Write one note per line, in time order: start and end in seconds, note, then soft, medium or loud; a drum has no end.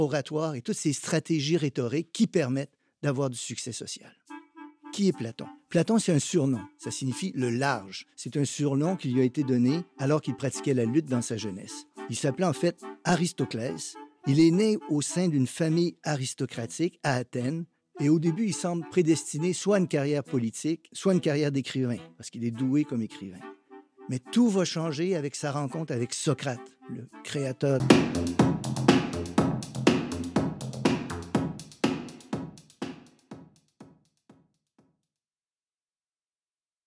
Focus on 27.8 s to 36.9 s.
27.90 28.00 F1 loud
27.90 kick loud
27.90 snare loud
27.90 closed hi-hat medium
28.15 28.25 F2 medium
28.15 closed hi-hat medium
28.27 closed hi-hat medium
28.39 28.49 F1 loud
28.39 kick loud
28.39 closed hi-hat medium
28.64 28.74 F1 medium
28.64 closed hi-hat medium
28.76 28.86 F1 loud
28.76 closed hi-hat medium
28.88 28.98 F1 loud
28.88 kick loud
28.88 snare loud
28.88 closed hi-hat medium
29.13 29.23 F2 medium
29.13 closed hi-hat medium
29.26 closed hi-hat soft
29.38 29.48 F1 loud
29.38 kick loud
29.38 closed hi-hat medium
29.50 29.60 F1 loud
29.63 closed hi-hat medium
29.75 29.84 F1 medium
29.75 closed hi-hat soft
29.87 29.97 F1 loud
29.87 kick loud
29.87 snare loud
29.87 closed hi-hat medium
30.12 30.21 F2 medium
30.12 closed hi-hat medium
30.24 closed hi-hat medium
30.36 30.46 F1 loud
30.36 kick loud
30.36 closed hi-hat medium
30.61 30.71 F1 loud
30.61 closed hi-hat medium
30.73 30.83 F1 medium
30.73 closed hi-hat medium
30.85 30.95 F1 loud
30.85 kick medium
30.85 snare loud
30.85 closed hi-hat medium
31.10 31.20 F2 loud
31.10 closed hi-hat medium
31.22 closed hi-hat soft
31.35 kick loud
31.35 closed hi-hat medium
31.59 closed hi-hat medium
31.72 closed hi-hat soft
31.84 kick loud
31.84 snare loud
31.84 closed hi-hat medium
32.09 closed hi-hat medium
32.21 closed hi-hat medium
32.33 kick loud
32.33 closed hi-hat medium
32.58 closed hi-hat medium
32.70 closed hi-hat medium
32.82 kick medium
32.82 snare loud
32.82 closed hi-hat medium
33.06 closed hi-hat medium
33.19 closed hi-hat soft
33.31 kick loud
33.31 closed hi-hat medium
33.56 closed hi-hat medium
33.68 closed hi-hat soft
33.80 kick loud
33.80 closed hi-hat medium
34.05 closed hi-hat medium
34.17 closed hi-hat medium
34.30 kick loud
34.30 closed hi-hat medium
34.54 closed hi-hat medium
34.67 closed hi-hat medium
34.78 kick loud
34.78 closed hi-hat medium
35.03 closed hi-hat medium
35.16 closed hi-hat soft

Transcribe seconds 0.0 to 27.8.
oratoire et toutes ces stratégies rhétoriques qui permettent d'avoir du succès social. Qui est Platon? Platon, c'est un surnom. Ça signifie le large. C'est un surnom qui lui a été donné alors qu'il pratiquait la lutte dans sa jeunesse. Il s'appelait en fait Aristoclès. Il est né au sein d'une famille aristocratique à Athènes et au début, il semble prédestiné soit à une carrière politique, soit à une carrière d'écrivain, parce qu'il est doué comme écrivain. Mais tout va changer avec sa rencontre avec Socrate, le créateur